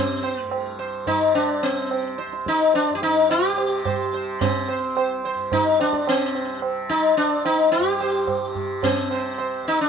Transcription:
Already playing: tanpura C2 G2 C3, sitar C4
0.22 sitar C5, tabla na
0.43 tanpura G2
0.47 sitar A3
0.51 tabla na
0.79 sitar C5, tabla na
1.04 tanpura C3, sitar D#4, tabla tin, tabla ge
1.35 sitar D4, tabla na
1.63 sitar C4, tabla na
1.67 tanpura C3
1.91 tabla na
2.18 sitar C5, tabla te
2.27 tanpura C2
2.33 tabla te
2.46 sitar D#4, tabla ke
2.60 tabla te
2.74 sitar D4, tabla tin
2.90 tanpura G2
2.95 sitar G4
3.02 sitar D#4, tabla na
3.30 sitar G4, tabla na
3.51 tanpura C3
3.58 tabla na
3.85 sitar C5, tabla na, tabla ge
4.13 tanpura C3, sitar C5, tabla te
4.41 sitar C4, tabla tin, tabla ge
4.68 sitar C5, tabla na
4.74 tanpura C2
4.97 sitar C5, tabla na
5.24 sitar C5, tabla na
5.34 tanpura G2
5.52 sitar D#4, tabla tin, tabla ge
5.80 sitar D4, tabla na
5.93 tanpura C3, tabla ke
6.07 sitar C4, tabla na
6.35 tabla na
6.57 tanpura C3
6.62 tabla na
6.89 sitar D#4, tabla ke
7.17 tanpura C2, sitar D4, tabla tin
7.45 sitar D#4, tabla na
7.72 sitar G4, tabla na
7.78 tanpura G2
8.00 sitar C5, tabla na
8.27 tabla na, tabla ge
8.39 tanpura C3
8.55 tabla ge
8.83 sitar C4, tabla tin, tabla ge
9.00 tanpura C3
9.11 sitar C5, tabla na
9.38 sitar C5, tabla na
9.61 tanpura C2
9.65 sitar D#4, tabla na
9.81 sitar D4

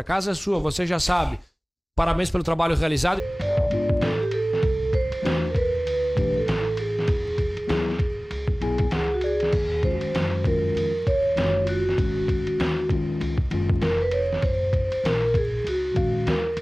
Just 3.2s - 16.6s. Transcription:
Already playing: upright bass F1, vibraphone C5
3.39 upright bass G1, vibraphone D5, ride
3.57 kick
3.70 upright bass G#1, tine electric piano G#3 B3 D4 F4, ride
3.89 kick
4.01 upright bass A1, vibraphone A4, snare, hi-hat pedal, ride
4.21 vibraphone G4
4.31 vibraphone A4, ride
4.53 snare
4.63 upright bass C2, kick, ride
4.93 vibraphone C5, kick, ride
5.11 muted upright bass stroke, ride
5.22 upright bass E2, tine electric piano E3 A3 D4 F#4, hi-hat pedal, ride
5.26 snare
5.51 vibraphone A#4, kick
5.56 vibraphone B4, ride
5.85 upright bass D2, ride
6.15 upright bass B1, tine electric piano E3 A3 D4 G4, kick, ride
6.38 vibraphone A4
6.46 upright bass A1, snare, hi-hat pedal, ride
6.77 vibraphone G#4, ride
6.99 snare
7.08 upright bass E2, kick, ride
7.38 kick, ride
7.56 muted upright bass stroke, ride
7.67 upright bass D2, tine electric piano F#3 B3 E4 G#4, snare, hi-hat pedal, ride
7.88 snare
7.99 kick, ride
8.30 upright bass C#2, ride
8.48 kick
8.61 upright bass B1, tine electric piano F#3 B3 E4 G#4 G#5, ride
8.78 kick, ride
8.91 upright bass C#2, vibraphone G#4, tine electric piano F#5, snare, hi-hat pedal, ride
9.14 vibraphone F#4
9.21 vibraphone G#4, tine electric piano D5, ride
9.40 snare, ride
9.52 upright bass D#2, kick, crash, ride
9.83 tine electric piano D#3 G#3 C#4 F4, vibraphone C5, kick, ride
9.93 tine electric piano F#4
10.01 muted upright bass stroke, ride
10.14 upright bass F#2, snare, hi-hat pedal, ride
10.44 tine electric piano D#3 G#3 C#4 F4, vibraphone A#4, kick, ride
10.75 upright bass F2, ride
11.06 upright bass D#2, vibraphone C#5, kick, ride
11.35 upright bass F#1, tine electric piano D#3 G#3 C#4 F4, snare, hi-hat pedal, ride
11.45 tine electric piano F#4
11.64 vibraphone F4, ride
11.69 vibraphone F#4
11.89 snare
11.97 upright bass G#1, tine electric piano D#3 G#3 C#4 F#4, kick, ride
12.28 kick, ride
12.47 muted upright bass stroke, ride
12.59 upright bass D#2, snare, hi-hat pedal, ride
12.89 tine electric piano D#3 G#3 C#4 F4, kick, ride
13.20 upright bass C#2, ride
13.38 kick
13.51 upright bass F#1, tine electric piano D#3 G#3 C#4 F4, ride
13.70 kick
13.82 upright bass F1, vibraphone A#4, snare, hi-hat pedal, ride
14.02 vibraphone B4
14.12 vibraphone C#5, ride
14.33 snare
14.43 upright bass F#1, vibraphone C5, kick, ride
14.73 kick, ride
14.92 muted upright bass stroke, ride
15.04 upright bass A#1, vibraphone A#4, snare, hi-hat pedal, ride
15.34 vibraphone G#4, kick, ride
15.64 upright bass C#2, vibraphone F#4, ride
15.94 upright bass A#1, tine electric piano D#3 G#3 C#4 F5, kick, ride
16.26 upright bass D#2, vibraphone A#4, snare, hi-hat pedal, ride
16.57 upright bass C#2, ride

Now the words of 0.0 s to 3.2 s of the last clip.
casa é sua, você já sabe. Parabéns pelo trabalho realizado